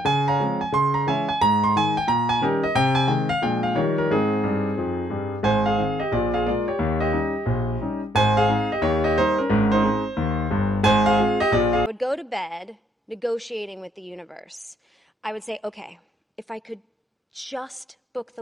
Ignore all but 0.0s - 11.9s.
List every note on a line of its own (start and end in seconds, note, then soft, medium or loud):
0.05 0.34 C#3 medium
0.05 0.27 G#5 loud
0.28 0.59 C#5 medium
0.28 0.59 F5 medium
0.28 0.61 A#5 medium
0.40 0.58 F3 soft
0.40 0.59 G#3 soft
0.40 0.59 C4 soft
0.61 0.73 G#5 medium
0.72 1.01 C#3 medium
0.72 0.95 C6 loud
0.94 1.07 A#5 medium
1.07 1.25 E3 soft
1.07 1.25 G#3 soft
1.07 1.26 C#4 soft
1.07 1.27 C#5 medium
1.07 1.28 E5 medium
1.07 1.27 G#5 medium
1.29 1.41 G#5 medium
1.41 1.70 G#2 medium
1.41 1.62 A#5 loud
1.64 1.75 C6 medium
1.76 1.94 D#3 soft
1.76 1.94 G#3 soft
1.76 1.94 D#4 soft
1.76 1.97 G#5 loud
1.97 2.09 G5 medium
2.07 2.36 A#2 medium
2.07 2.29 A#5 loud
2.29 2.42 G#5 loud
2.41 2.59 D#3 soft
2.41 2.60 G3 soft
2.41 2.61 C#4 medium
2.41 2.62 D#4 medium
2.41 2.62 G4 medium
2.41 2.63 A#4 medium
2.63 2.76 D#5 medium
2.75 3.04 C3 medium
2.75 2.97 G5 loud
2.95 3.08 G#5 loud
3.08 3.27 D#3 medium
3.08 3.27 G#3 soft
3.08 3.27 C4 medium
3.08 3.30 G5 medium
3.29 3.42 F5 loud
3.42 3.71 A#2 medium
3.42 3.61 F3 soft
3.42 3.61 G#3 soft
3.42 3.62 D4 soft
3.42 3.64 G5 medium
3.63 3.76 F5 medium
3.75 4.04 D#3 medium
3.75 3.94 F3 soft
3.75 3.95 G3 soft
3.75 3.95 D#4 soft
3.75 3.97 G4 medium
3.75 3.96 A#4 medium
3.75 3.97 C#5 medium
3.98 4.10 A#4 medium
4.10 4.39 G#2 medium
4.10 5.30 C4 medium
4.10 5.30 D#4 medium
4.10 5.33 G#4 medium
4.44 4.69 G2 medium
4.44 4.69 G3 medium
4.77 5.03 F2 medium
4.77 5.03 F3 medium
5.10 5.36 G2 medium
5.10 5.36 G3 medium
5.43 5.73 G#1 medium
5.43 5.73 G#2 medium
5.43 5.65 C5 medium
5.43 5.66 G#5 medium
5.66 5.98 G#4 medium
5.66 6.00 F5 medium
5.78 5.97 D#3 soft
5.78 5.97 C4 soft
6.00 6.12 G4 medium
6.00 6.12 D#5 medium
6.12 6.41 A#1 medium
6.12 6.41 A#2 medium
6.12 6.33 F4 medium
6.12 6.34 D5 medium
6.34 6.46 G#4 medium
6.34 6.46 F5 medium
6.46 6.65 G#3 soft
6.46 6.65 A#3 soft
6.46 6.67 F4 medium
6.46 6.68 D5 medium
6.68 6.99 G4 medium
6.68 7.01 C#5 medium
6.79 7.08 D#2 medium
6.79 7.08 D#3 medium
7.00 7.99 G4 medium
7.00 8.02 D#5 medium
7.12 7.31 G3 soft
7.12 7.31 C#4 soft
7.12 7.32 D#4 soft
7.46 7.75 A#1 medium
7.46 7.75 A#2 medium
7.81 7.99 G3 soft
7.81 8.00 C#4 soft
7.81 8.00 D#4 soft
8.15 8.43 G#1 medium
8.15 8.44 G#2 medium
8.15 8.35 C5 medium
8.15 8.36 G#5 loud
8.37 8.68 G#4 medium
8.37 8.70 F5 loud
8.49 8.67 G#3 soft
8.49 8.67 C4 soft
8.49 8.68 D#4 medium
8.72 8.82 G4 medium
8.72 8.83 D#5 medium
8.82 9.10 D#2 medium
8.82 9.10 D#3 medium
8.82 9.03 G4 medium
8.82 9.03 C#5 loud
9.04 9.16 G4 medium
9.04 9.16 D#5 medium
9.17 9.35 G3 soft
9.17 9.36 A#3 medium
9.17 9.37 D#4 medium
9.17 9.38 C5 loud
9.38 9.70 C#4 medium
9.38 9.71 A#4 medium
9.50 9.78 G#1 medium
9.50 9.78 G#2 medium
9.72 9.82 D#4 medium
9.72 10.72 C5 loud
9.83 10.02 G#3 medium
9.83 10.01 C4 soft
9.83 10.02 D#4 medium
10.17 10.45 D#2 medium
10.17 10.45 D#3 medium
10.51 10.77 G1 medium
10.51 10.77 G2 medium
10.83 11.12 G#1 medium
10.83 11.12 G#2 loud
10.83 11.04 C5 loud
10.83 11.05 G#5 loud
11.06 11.37 G#4 medium
11.06 11.39 F5 loud
11.18 11.37 G#3 medium
11.18 11.37 C4 medium
11.18 11.37 F4 medium
11.40 11.52 G4 medium
11.40 11.52 D#5 loud
11.52 11.80 A#1 medium
11.52 11.80 A#2 medium
11.52 11.72 F4 medium
11.52 11.73 D5 loud
11.73 11.85 G#4 medium
11.73 11.85 F5 medium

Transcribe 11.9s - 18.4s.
would go to bed negotiating with the universe. I would say, okay, if I could just book the